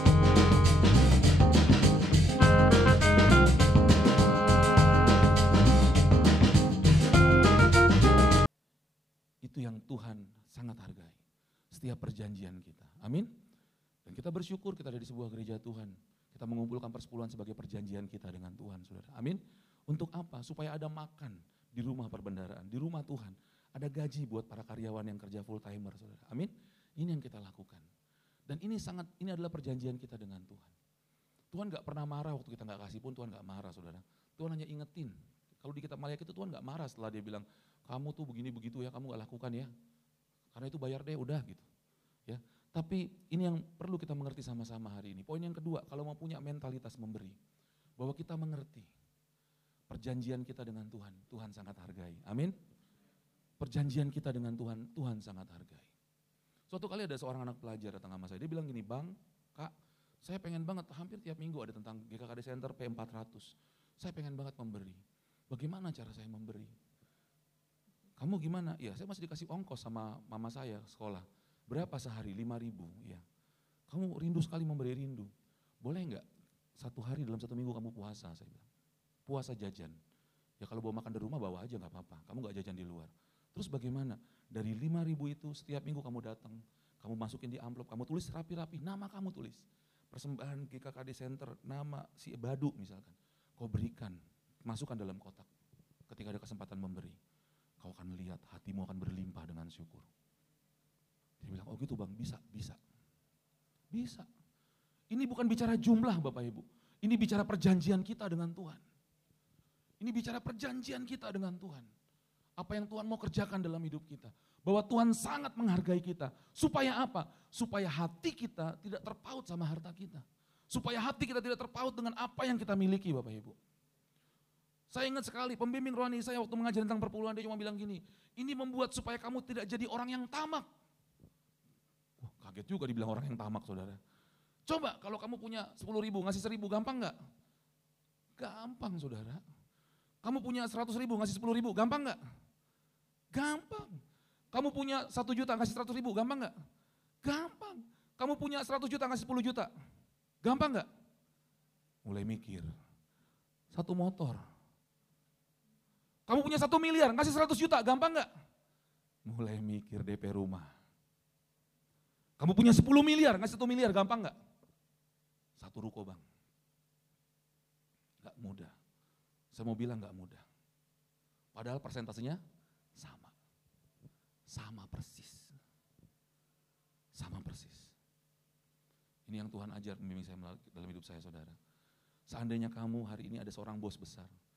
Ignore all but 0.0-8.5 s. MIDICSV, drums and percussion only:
0, 0, Header, 1, 3, 480
1, 0, Start_track
1, 0, Tempo, 589971
1, 47, Time_signature, 4, 2, 24, 8
1, 6881, End_track
2, 0, Start_track
2, 0, Title_t, "Shekere"
2, 46, Note_on_c, 9, 82, 78
2, 127, Note_off_c, 9, 82, 0
2, 185, Note_on_c, 9, 82, 31
2, 266, Note_off_c, 9, 82, 0
2, 294, Note_on_c, 9, 82, 75
2, 375, Note_off_c, 9, 82, 0
2, 423, Note_on_c, 9, 82, 33
2, 505, Note_off_c, 9, 82, 0
2, 527, Note_on_c, 9, 82, 99
2, 608, Note_off_c, 9, 82, 0
2, 662, Note_on_c, 9, 82, 26
2, 743, Note_off_c, 9, 82, 0
2, 763, Note_on_c, 9, 82, 67
2, 845, Note_off_c, 9, 82, 0
2, 898, Note_on_c, 9, 82, 31
2, 979, Note_off_c, 9, 82, 0
2, 1002, Note_on_c, 9, 82, 89
2, 1083, Note_off_c, 9, 82, 0
2, 1134, Note_on_c, 9, 82, 33
2, 1216, Note_off_c, 9, 82, 0
2, 1245, Note_on_c, 9, 82, 76
2, 1326, Note_off_c, 9, 82, 0
2, 1382, Note_on_c, 9, 82, 25
2, 1464, Note_off_c, 9, 82, 0
2, 1486, Note_on_c, 9, 82, 100
2, 1567, Note_off_c, 9, 82, 0
2, 1619, Note_on_c, 9, 82, 29
2, 1700, Note_off_c, 9, 82, 0
2, 1732, Note_on_c, 9, 82, 80
2, 1814, Note_off_c, 9, 82, 0
2, 1863, Note_on_c, 9, 82, 30
2, 1945, Note_off_c, 9, 82, 0
2, 1965, Note_on_c, 9, 82, 75
2, 2046, Note_off_c, 9, 82, 0
2, 2103, Note_on_c, 9, 82, 31
2, 2185, Note_off_c, 9, 82, 0
2, 2208, Note_on_c, 9, 82, 78
2, 2290, Note_off_c, 9, 82, 0
2, 2339, Note_on_c, 9, 82, 32
2, 2420, Note_off_c, 9, 82, 0
2, 2450, Note_on_c, 9, 82, 87
2, 2532, Note_off_c, 9, 82, 0
2, 2588, Note_on_c, 9, 82, 25
2, 2669, Note_off_c, 9, 82, 0
2, 2693, Note_on_c, 9, 82, 77
2, 2774, Note_off_c, 9, 82, 0
2, 2821, Note_on_c, 9, 82, 29
2, 2903, Note_off_c, 9, 82, 0
2, 2931, Note_on_c, 9, 82, 78
2, 3012, Note_off_c, 9, 82, 0
2, 3060, Note_on_c, 9, 82, 32
2, 3142, Note_off_c, 9, 82, 0
2, 3170, Note_on_c, 9, 82, 74
2, 3252, Note_off_c, 9, 82, 0
2, 3295, Note_on_c, 9, 82, 29
2, 3377, Note_off_c, 9, 82, 0
2, 3408, Note_on_c, 9, 82, 87
2, 3489, Note_off_c, 9, 82, 0
2, 3538, Note_on_c, 9, 82, 29
2, 3619, Note_off_c, 9, 82, 0
2, 3651, Note_on_c, 9, 82, 70
2, 3733, Note_off_c, 9, 82, 0
2, 3779, Note_on_c, 9, 82, 31
2, 3860, Note_off_c, 9, 82, 0
2, 3888, Note_on_c, 9, 82, 78
2, 3969, Note_off_c, 9, 82, 0
2, 4014, Note_on_c, 9, 82, 31
2, 4096, Note_off_c, 9, 82, 0
2, 4127, Note_on_c, 9, 82, 68
2, 4209, Note_off_c, 9, 82, 0
2, 4257, Note_on_c, 9, 82, 32
2, 4338, Note_off_c, 9, 82, 0
2, 4365, Note_on_c, 9, 82, 84
2, 4446, Note_off_c, 9, 82, 0
2, 4495, Note_on_c, 9, 82, 27
2, 4576, Note_off_c, 9, 82, 0
2, 4603, Note_on_c, 9, 82, 71
2, 4685, Note_off_c, 9, 82, 0
2, 4736, Note_on_c, 9, 82, 28
2, 4817, Note_off_c, 9, 82, 0
2, 4846, Note_on_c, 9, 82, 78
2, 4927, Note_off_c, 9, 82, 0
2, 4980, Note_on_c, 9, 82, 30
2, 5062, Note_off_c, 9, 82, 0
2, 5085, Note_on_c, 9, 82, 70
2, 5166, Note_off_c, 9, 82, 0
2, 5224, Note_on_c, 9, 82, 31
2, 5306, Note_off_c, 9, 82, 0
2, 5331, Note_on_c, 9, 82, 86
2, 5412, Note_off_c, 9, 82, 0
2, 5463, Note_on_c, 9, 82, 27
2, 5545, Note_off_c, 9, 82, 0
2, 5573, Note_on_c, 9, 82, 73
2, 5654, Note_off_c, 9, 82, 0
2, 5707, Note_on_c, 9, 82, 33
2, 5789, Note_off_c, 9, 82, 0
2, 5810, Note_on_c, 9, 82, 85
2, 5891, Note_off_c, 9, 82, 0
2, 5943, Note_on_c, 9, 82, 30
2, 6024, Note_off_c, 9, 82, 0
2, 6049, Note_on_c, 9, 82, 73
2, 6130, Note_off_c, 9, 82, 0
2, 6179, Note_on_c, 9, 82, 33
2, 6260, Note_off_c, 9, 82, 0
2, 6284, Note_on_c, 9, 82, 97
2, 6365, Note_off_c, 9, 82, 0
2, 6412, Note_on_c, 9, 82, 32
2, 6494, Note_off_c, 9, 82, 0
2, 6520, Note_on_c, 9, 82, 69
2, 6601, Note_off_c, 9, 82, 0
2, 6658, Note_on_c, 9, 82, 27
2, 6739, Note_off_c, 9, 82, 0
2, 6763, Note_on_c, 9, 82, 87
2, 6844, Note_off_c, 9, 82, 0
2, 6881, End_track
3, 0, Start_track
3, 0, Title_t, "Drums"
3, 50, Note_on_c, 9, 36, 93
3, 51, Note_on_c, 9, 42, 71
3, 131, Note_off_c, 9, 36, 0
3, 132, Note_off_c, 9, 42, 0
3, 194, Note_on_c, 9, 38, 30
3, 276, Note_off_c, 9, 38, 0
3, 290, Note_on_c, 9, 42, 53
3, 298, Note_on_c, 9, 38, 81
3, 371, Note_off_c, 9, 42, 0
3, 379, Note_off_c, 9, 38, 0
3, 421, Note_on_c, 9, 36, 79
3, 421, Note_on_c, 9, 42, 59
3, 502, Note_off_c, 9, 36, 0
3, 502, Note_off_c, 9, 42, 0
3, 535, Note_on_c, 9, 42, 67
3, 547, Note_on_c, 9, 63, 38
3, 547, Note_on_c, 9, 64, 68
3, 616, Note_off_c, 9, 42, 0
3, 628, Note_off_c, 9, 63, 0
3, 628, Note_off_c, 9, 64, 0
3, 666, Note_on_c, 9, 63, 81
3, 677, Note_on_c, 9, 38, 60
3, 747, Note_off_c, 9, 63, 0
3, 759, Note_off_c, 9, 38, 0
3, 774, Note_on_c, 9, 64, 80
3, 775, Note_on_c, 9, 46, 68
3, 783, Note_on_c, 9, 38, 26
3, 855, Note_off_c, 9, 64, 0
3, 856, Note_off_c, 9, 46, 0
3, 865, Note_off_c, 9, 38, 0
3, 906, Note_on_c, 9, 63, 107
3, 909, Note_on_c, 9, 42, 51
3, 988, Note_off_c, 9, 63, 0
3, 990, Note_off_c, 9, 42, 0
3, 1014, Note_on_c, 9, 63, 37
3, 1017, Note_on_c, 9, 42, 68
3, 1025, Note_on_c, 9, 38, 29
3, 1096, Note_off_c, 9, 63, 0
3, 1098, Note_off_c, 9, 42, 0
3, 1106, Note_off_c, 9, 38, 0
3, 1141, Note_on_c, 9, 36, 75
3, 1223, Note_off_c, 9, 36, 0
3, 1253, Note_on_c, 9, 42, 50
3, 1255, Note_on_c, 9, 63, 89
3, 1261, Note_on_c, 9, 38, 70
3, 1334, Note_off_c, 9, 42, 0
3, 1336, Note_off_c, 9, 63, 0
3, 1343, Note_off_c, 9, 38, 0
3, 1380, Note_on_c, 9, 36, 59
3, 1391, Note_on_c, 9, 38, 64
3, 1461, Note_off_c, 9, 36, 0
3, 1473, Note_off_c, 9, 38, 0
3, 1489, Note_on_c, 9, 36, 76
3, 1492, Note_on_c, 9, 63, 78
3, 1492, Note_on_c, 9, 64, 70
3, 1493, Note_on_c, 9, 42, 78
3, 1571, Note_off_c, 9, 36, 0
3, 1573, Note_off_c, 9, 63, 0
3, 1573, Note_off_c, 9, 64, 0
3, 1574, Note_off_c, 9, 42, 0
3, 1623, Note_on_c, 9, 63, 74
3, 1634, Note_on_c, 9, 38, 27
3, 1705, Note_off_c, 9, 63, 0
3, 1715, Note_off_c, 9, 38, 0
3, 1735, Note_on_c, 9, 46, 57
3, 1735, Note_on_c, 9, 64, 88
3, 1816, Note_off_c, 9, 46, 0
3, 1816, Note_off_c, 9, 64, 0
3, 1864, Note_on_c, 9, 42, 54
3, 1946, Note_off_c, 9, 42, 0
3, 1969, Note_on_c, 9, 36, 105
3, 1971, Note_on_c, 9, 42, 76
3, 2051, Note_off_c, 9, 36, 0
3, 2053, Note_off_c, 9, 42, 0
3, 2207, Note_on_c, 9, 42, 57
3, 2216, Note_on_c, 9, 38, 77
3, 2289, Note_off_c, 9, 42, 0
3, 2297, Note_off_c, 9, 38, 0
3, 2339, Note_on_c, 9, 36, 78
3, 2343, Note_on_c, 9, 42, 62
3, 2351, Note_on_c, 9, 38, 29
3, 2420, Note_off_c, 9, 36, 0
3, 2424, Note_off_c, 9, 42, 0
3, 2432, Note_off_c, 9, 38, 0
3, 2450, Note_on_c, 9, 42, 72
3, 2451, Note_on_c, 9, 63, 36
3, 2532, Note_off_c, 9, 42, 0
3, 2533, Note_off_c, 9, 63, 0
3, 2578, Note_on_c, 9, 63, 82
3, 2581, Note_on_c, 9, 38, 62
3, 2659, Note_off_c, 9, 63, 0
3, 2662, Note_off_c, 9, 38, 0
3, 2682, Note_on_c, 9, 42, 55
3, 2691, Note_on_c, 9, 63, 70
3, 2691, Note_on_c, 9, 64, 80
3, 2764, Note_off_c, 9, 42, 0
3, 2772, Note_off_c, 9, 63, 0
3, 2772, Note_off_c, 9, 64, 0
3, 2815, Note_on_c, 9, 42, 53
3, 2819, Note_on_c, 9, 63, 101
3, 2897, Note_off_c, 9, 42, 0
3, 2900, Note_off_c, 9, 63, 0
3, 2925, Note_on_c, 9, 42, 79
3, 2931, Note_on_c, 9, 63, 42
3, 3007, Note_off_c, 9, 42, 0
3, 3013, Note_off_c, 9, 63, 0
3, 3055, Note_on_c, 9, 36, 75
3, 3136, Note_off_c, 9, 36, 0
3, 3161, Note_on_c, 9, 42, 54
3, 3164, Note_on_c, 9, 36, 63
3, 3166, Note_on_c, 9, 63, 100
3, 3169, Note_on_c, 9, 38, 68
3, 3242, Note_off_c, 9, 42, 0
3, 3245, Note_off_c, 9, 36, 0
3, 3247, Note_off_c, 9, 63, 0
3, 3250, Note_off_c, 9, 38, 0
3, 3294, Note_on_c, 9, 42, 46
3, 3302, Note_on_c, 9, 38, 61
3, 3375, Note_off_c, 9, 42, 0
3, 3383, Note_off_c, 9, 38, 0
3, 3401, Note_on_c, 9, 42, 69
3, 3403, Note_on_c, 9, 36, 62
3, 3404, Note_on_c, 9, 63, 80
3, 3482, Note_off_c, 9, 42, 0
3, 3485, Note_off_c, 9, 36, 0
3, 3485, Note_off_c, 9, 63, 0
3, 3536, Note_on_c, 9, 63, 74
3, 3617, Note_off_c, 9, 63, 0
3, 3640, Note_on_c, 9, 42, 50
3, 3646, Note_on_c, 9, 64, 87
3, 3722, Note_off_c, 9, 42, 0
3, 3727, Note_off_c, 9, 64, 0
3, 3764, Note_on_c, 9, 42, 59
3, 3846, Note_off_c, 9, 42, 0
3, 3880, Note_on_c, 9, 42, 66
3, 3882, Note_on_c, 9, 36, 96
3, 3962, Note_off_c, 9, 42, 0
3, 3964, Note_off_c, 9, 36, 0
3, 4123, Note_on_c, 9, 42, 50
3, 4131, Note_on_c, 9, 38, 73
3, 4205, Note_off_c, 9, 42, 0
3, 4213, Note_off_c, 9, 38, 0
3, 4255, Note_on_c, 9, 36, 78
3, 4255, Note_on_c, 9, 42, 56
3, 4336, Note_off_c, 9, 36, 0
3, 4336, Note_off_c, 9, 42, 0
3, 4363, Note_on_c, 9, 63, 36
3, 4364, Note_on_c, 9, 42, 68
3, 4444, Note_off_c, 9, 63, 0
3, 4445, Note_off_c, 9, 42, 0
3, 4488, Note_on_c, 9, 63, 87
3, 4502, Note_on_c, 9, 38, 52
3, 4569, Note_off_c, 9, 63, 0
3, 4584, Note_off_c, 9, 38, 0
3, 4600, Note_on_c, 9, 64, 84
3, 4606, Note_on_c, 9, 46, 63
3, 4681, Note_off_c, 9, 64, 0
3, 4688, Note_off_c, 9, 46, 0
3, 4732, Note_on_c, 9, 63, 93
3, 4740, Note_on_c, 9, 42, 52
3, 4813, Note_off_c, 9, 63, 0
3, 4821, Note_off_c, 9, 42, 0
3, 4840, Note_on_c, 9, 42, 55
3, 4844, Note_on_c, 9, 63, 38
3, 4922, Note_off_c, 9, 42, 0
3, 4925, Note_off_c, 9, 63, 0
3, 4974, Note_on_c, 9, 36, 75
3, 5055, Note_off_c, 9, 36, 0
3, 5082, Note_on_c, 9, 42, 46
3, 5082, Note_on_c, 9, 63, 99
3, 5091, Note_on_c, 9, 38, 69
3, 5163, Note_off_c, 9, 63, 0
3, 5164, Note_off_c, 9, 42, 0
3, 5172, Note_off_c, 9, 38, 0
3, 5215, Note_on_c, 9, 36, 62
3, 5225, Note_on_c, 9, 38, 58
3, 5297, Note_off_c, 9, 36, 0
3, 5307, Note_off_c, 9, 38, 0
3, 5319, Note_on_c, 9, 63, 83
3, 5319, Note_on_c, 9, 64, 67
3, 5325, Note_on_c, 9, 36, 67
3, 5325, Note_on_c, 9, 42, 74
3, 5401, Note_off_c, 9, 63, 0
3, 5401, Note_off_c, 9, 64, 0
3, 5406, Note_off_c, 9, 36, 0
3, 5406, Note_off_c, 9, 42, 0
3, 5452, Note_on_c, 9, 63, 80
3, 5533, Note_off_c, 9, 63, 0
3, 5565, Note_on_c, 9, 46, 58
3, 5565, Note_on_c, 9, 64, 96
3, 5574, Note_on_c, 9, 38, 26
3, 5646, Note_off_c, 9, 64, 0
3, 5647, Note_off_c, 9, 46, 0
3, 5655, Note_off_c, 9, 38, 0
3, 5700, Note_on_c, 9, 42, 48
3, 5708, Note_on_c, 9, 38, 29
3, 5781, Note_off_c, 9, 42, 0
3, 5789, Note_off_c, 9, 38, 0
3, 5804, Note_on_c, 9, 42, 70
3, 5805, Note_on_c, 9, 36, 101
3, 5885, Note_off_c, 9, 42, 0
3, 5886, Note_off_c, 9, 36, 0
3, 6045, Note_on_c, 9, 42, 54
3, 6053, Note_on_c, 9, 38, 71
3, 6127, Note_off_c, 9, 42, 0
3, 6135, Note_off_c, 9, 38, 0
3, 6173, Note_on_c, 9, 42, 57
3, 6175, Note_on_c, 9, 36, 75
3, 6182, Note_on_c, 9, 38, 30
3, 6255, Note_off_c, 9, 42, 0
3, 6256, Note_off_c, 9, 36, 0
3, 6263, Note_off_c, 9, 38, 0
3, 6287, Note_on_c, 9, 42, 79
3, 6288, Note_on_c, 9, 63, 31
3, 6368, Note_off_c, 9, 42, 0
3, 6370, Note_off_c, 9, 63, 0
3, 6413, Note_on_c, 9, 63, 82
3, 6423, Note_on_c, 9, 38, 56
3, 6495, Note_off_c, 9, 63, 0
3, 6504, Note_off_c, 9, 38, 0
3, 6524, Note_on_c, 9, 63, 71
3, 6524, Note_on_c, 9, 64, 85
3, 6527, Note_on_c, 9, 42, 55
3, 6535, Note_on_c, 9, 38, 27
3, 6606, Note_off_c, 9, 63, 0
3, 6606, Note_off_c, 9, 64, 0
3, 6608, Note_off_c, 9, 42, 0
3, 6616, Note_off_c, 9, 38, 0
3, 6654, Note_on_c, 9, 63, 105
3, 6656, Note_on_c, 9, 42, 52
3, 6735, Note_off_c, 9, 63, 0
3, 6737, Note_off_c, 9, 42, 0
3, 6763, Note_on_c, 9, 42, 73
3, 6767, Note_on_c, 9, 63, 36
3, 6771, Note_on_c, 9, 38, 29
3, 6844, Note_off_c, 9, 42, 0
3, 6848, Note_off_c, 9, 63, 0
3, 6852, Note_off_c, 9, 38, 0
3, 6881, End_track
0, 0, End_of_file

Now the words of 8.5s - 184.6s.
Itu yang Tuhan sangat hargai. Setiap perjanjian kita. Amin. Dan kita bersyukur kita ada di sebuah gereja Tuhan. Kita mengumpulkan persepuluhan sebagai perjanjian kita dengan Tuhan, saudara. Amin. Untuk apa? Supaya ada makan di rumah perbendaraan, di rumah Tuhan. Ada gaji buat para karyawan yang kerja full timer, saudara. Amin. Ini yang kita lakukan. Dan ini sangat, ini adalah perjanjian kita dengan Tuhan. Tuhan gak pernah marah waktu kita gak kasih pun Tuhan gak marah saudara. Tuhan hanya ingetin. Kalau di kitab Maliak itu Tuhan gak marah setelah dia bilang, kamu tuh begini begitu ya, kamu gak lakukan ya. Karena itu bayar deh, udah gitu. Ya, tapi ini yang perlu kita mengerti sama-sama hari ini. Poin yang kedua, kalau mau punya mentalitas memberi, bahwa kita mengerti perjanjian kita dengan Tuhan, Tuhan sangat hargai. Amin. Perjanjian kita dengan Tuhan, Tuhan sangat hargai. Suatu kali ada seorang anak pelajar datang sama saya, dia bilang gini, Bang, Kak, saya pengen banget, hampir tiap minggu ada tentang GKKD Center P400. Saya pengen banget memberi. Bagaimana cara saya memberi? Kamu gimana? Ya saya masih dikasih ongkos sama mama saya sekolah Berapa sehari? Lima ribu. Ya. Kamu rindu sekali memberi rindu. Boleh enggak satu hari dalam satu minggu kamu puasa? Saya bilang. Puasa jajan. Ya kalau bawa makan dari rumah bawa aja nggak apa-apa. Kamu nggak jajan di luar. Terus bagaimana? Dari lima ribu itu setiap minggu kamu datang, kamu masukin di amplop, kamu tulis rapi-rapi, nama kamu tulis. Persembahan GKKD Center, nama si Badu misalkan. Kau berikan, masukkan dalam kotak. Ketika ada kesempatan memberi, kau akan lihat hatimu akan berlimpah dengan syukur. Dia bilang, oh gitu bang, bisa, bisa. Bisa. Ini bukan bicara jumlah Bapak Ibu. Ini bicara perjanjian kita dengan Tuhan. Ini bicara perjanjian kita dengan Tuhan. Apa yang Tuhan mau kerjakan dalam hidup kita. Bahwa Tuhan sangat menghargai kita. Supaya apa? Supaya hati kita tidak terpaut sama harta kita. Supaya hati kita tidak terpaut dengan apa yang kita miliki Bapak Ibu. Saya ingat sekali pembimbing rohani saya waktu mengajar tentang perpuluhan dia cuma bilang gini, ini membuat supaya kamu tidak jadi orang yang tamak. Wah, kaget juga dibilang orang yang tamak saudara. Coba kalau kamu punya 10 ribu, ngasih 1000 gampang nggak? Gampang saudara. Kamu punya 100 ribu, ngasih 10 ribu, gampang nggak? Gampang. Kamu punya 1 juta, ngasih 100 ribu, gampang nggak? Gampang. Kamu punya 100 juta, ngasih 10 juta, gampang nggak? Mulai mikir. Satu motor. Kamu punya satu miliar, ngasih 100 juta, gampang nggak? Mulai mikir DP rumah. Kamu punya 10 miliar, ngasih 1 miliar, gampang nggak? Satu ruko bang. Gak mudah. Saya mau bilang gak mudah. Padahal persentasenya sama. Sama persis. Sama persis. Ini yang Tuhan ajar membimbing saya dalam hidup saya saudara. Seandainya kamu hari ini ada seorang bos besar.